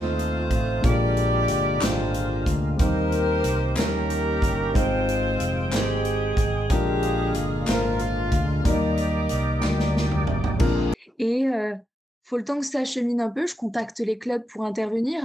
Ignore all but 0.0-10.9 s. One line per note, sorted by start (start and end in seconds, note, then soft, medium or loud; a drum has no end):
0.00 0.48 D#2 medium
0.00 0.82 A3 medium
0.00 0.85 A3 medium
0.00 0.86 A3 medium
0.00 0.81 C4 medium
0.00 0.87 C4 medium
0.00 0.82 D#4 medium
0.00 0.86 D#4 medium
0.00 0.53 F4 medium
0.00 0.81 F4 medium
0.00 0.84 F4 medium
0.00 0.87 C5 medium
0.00 0.87 C5 loud
0.19 closed hi-hat soft
0.50 0.81 A1 medium
0.50 0.83 F4 medium
0.50 kick medium
0.50 closed hi-hat medium
0.81 1.45 A#1 medium
0.81 1.77 A#2 medium
0.81 2.76 D3 medium
0.81 1.49 G#3 medium
0.81 2.75 G#3 medium
0.81 1.49 A#3 medium
0.81 2.76 A#3 medium
0.81 1.50 D4 medium
0.81 1.50 F4 medium
0.81 2.75 F4 medium
0.81 1.51 A#4 medium
0.81 kick loud
0.81 closed hi-hat medium
0.86 1.79 D4 medium
0.86 1.84 G4 medium
0.86 1.84 D5 loud
1.17 closed hi-hat soft
1.48 1.79 G1 medium
1.48 closed hi-hat medium
1.79 2.43 G#1 medium
1.79 2.47 G#3 medium
1.79 2.47 A#3 soft
1.79 2.47 D4 medium
1.79 2.48 F4 soft
1.79 2.48 G4 medium
1.79 clap medium
1.79 closed hi-hat medium
1.83 2.63 G#3 medium
1.83 2.63 D4 medium
1.83 2.56 F4 medium
1.83 2.56 C5 medium
1.83 snare loud
2.14 closed hi-hat soft
2.46 2.77 D2 medium
2.46 kick medium
2.46 closed hi-hat medium
2.76 3.41 D#2 medium
2.76 3.72 D#3 medium
2.76 3.76 D#3 medium
2.76 3.44 G3 medium
2.76 3.45 A#3 medium
2.76 3.76 A#3 medium
2.76 3.45 C4 medium
2.76 3.46 D#4 medium
2.76 3.73 G4 medium
2.76 3.77 G4 medium
2.76 3.46 A#4 medium
2.76 kick loud
2.76 closed hi-hat medium
2.81 3.78 C4 soft
2.81 3.74 A#4 loud
2.81 3.74 C5 loud
3.12 closed hi-hat soft
3.44 3.74 C2 medium
3.44 closed hi-hat medium
3.75 4.39 D#2 medium
3.75 4.70 D#3 medium
3.75 4.74 D#3 medium
3.75 3.83 F3 soft
3.75 4.43 A#3 soft
3.75 4.74 A#3 medium
3.75 4.43 C#4 medium
3.75 4.75 C#4 medium
3.75 4.43 D#4 soft
3.75 3.84 F#4 soft
3.75 4.78 A#4 medium
3.75 4.44 A#4 medium
3.75 clap medium
3.75 closed hi-hat medium
3.79 4.45 G3 medium
3.79 4.72 A#3 medium
3.79 4.72 C#4 medium
3.79 4.76 G4 medium
3.79 snare loud
3.84 4.78 G4 medium
4.10 closed hi-hat medium
4.42 4.72 G1 medium
4.42 kick medium
4.42 closed hi-hat medium
4.72 5.36 G#1 medium
4.72 5.68 G#2 medium
4.72 6.66 D#3 medium
4.72 5.40 G#3 medium
4.72 6.66 G#3 medium
4.72 4.81 A#3 soft
4.72 5.40 C4 medium
4.72 5.69 C4 medium
4.72 5.41 D#4 medium
4.72 5.41 G4 medium
4.72 5.41 C5 medium
4.72 5.72 C5 loud
4.72 6.66 G5 medium
4.72 kick medium
4.72 closed hi-hat medium
4.77 5.69 F4 medium
4.81 6.69 C4 medium
5.09 closed hi-hat soft
5.40 5.72 F1 medium
5.40 closed hi-hat medium
5.69 6.33 G#1 medium
5.69 6.37 G#3 medium
5.69 6.38 C4 medium
5.69 6.66 C4 medium
5.69 6.38 D#4 soft
5.69 6.66 D#4 medium
5.69 6.46 G4 medium
5.69 6.73 G#4 medium
5.69 6.39 C5 medium
5.69 6.38 G5 soft
5.69 clap medium
5.69 closed hi-hat medium
5.75 snare loud
6.05 closed hi-hat soft
6.37 6.67 G#1 medium
6.37 kick medium
6.37 closed hi-hat medium
6.69 7.31 A#1 medium
6.69 7.64 A#2 medium
6.69 8.61 D3 medium
6.69 7.36 G#3 medium
6.69 8.61 G#3 soft
6.69 7.36 A#3 medium
6.69 8.62 A#3 medium
6.69 7.64 D4 medium
6.69 7.36 D4 medium
6.69 7.63 F4 medium
6.69 8.61 F4 medium
6.69 7.37 F4 medium
6.69 7.41 G4 medium
6.69 7.64 G#4 loud
6.69 7.37 A#4 medium
6.69 kick medium
6.69 closed hi-hat medium
7.03 closed hi-hat soft
7.34 7.65 G1 medium
7.34 closed hi-hat medium
7.66 8.29 G#1 medium
7.66 8.33 G#3 medium
7.66 8.33 A#3 soft
7.66 8.34 D4 soft
7.66 8.34 F4 soft
7.66 8.62 F4 medium
7.66 7.98 A#4 medium
7.66 8.35 C5 medium
7.66 snare medium
7.66 clap medium
7.66 closed hi-hat medium
7.99 8.33 F4 medium
7.99 closed hi-hat soft
8.31 8.62 D2 medium
8.31 8.64 F4 medium
8.31 kick medium
8.31 closed hi-hat medium
8.63 9.26 D#2 medium
8.63 9.59 D#3 medium
8.63 8.70 F#3 medium
8.63 9.31 A#3 medium
8.63 10.56 A#3 soft
8.63 9.59 A#3 medium
8.63 10.56 D#4 medium
8.63 9.32 D#4 medium
8.63 9.92 D#4 medium
8.63 10.56 G4 medium
8.63 8.95 G4 medium
8.63 9.32 A#4 medium
8.63 9.31 D5 medium
8.63 9.59 D5 medium
8.63 10.56 D5 medium
8.63 kick medium
8.63 closed hi-hat medium
8.69 9.33 G3 medium
8.97 9.27 G4 medium
8.97 closed hi-hat soft
9.29 9.61 C2 medium
9.29 9.60 G4 medium
9.29 closed hi-hat medium
9.60 10.27 G3 medium
9.60 10.28 A#3 soft
9.60 10.56 A#3 medium
9.60 10.29 D#4 medium
9.60 9.70 F#4 soft
9.60 10.32 G4 medium
9.60 10.28 D5 soft
9.60 10.56 D5 medium
9.60 clap medium
9.64 10.24 D2 medium
9.64 snare soft
9.70 10.32 G4 medium
9.80 snare soft
9.97 snare medium
10.11 mid tom medium
10.27 10.58 G#1 medium
10.27 floor tom medium
10.44 floor tom medium
10.57 10.94 A#1 loud
10.57 10.94 A#2 medium
10.57 10.94 G#3 medium
10.57 10.94 C4 medium
10.57 10.94 D4 medium
10.57 10.94 F4 medium
10.57 10.94 A#4 medium
10.57 kick loud
10.57 crash medium
10.61 10.67 C#3 medium
10.61 10.94 A#3 medium
10.61 10.94 C4 medium
10.61 10.94 G#4 medium
10.68 10.94 D3 medium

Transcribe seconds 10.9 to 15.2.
et euh, faut le temps que ça chemine un peu. Je contacte les clubs pour intervenir.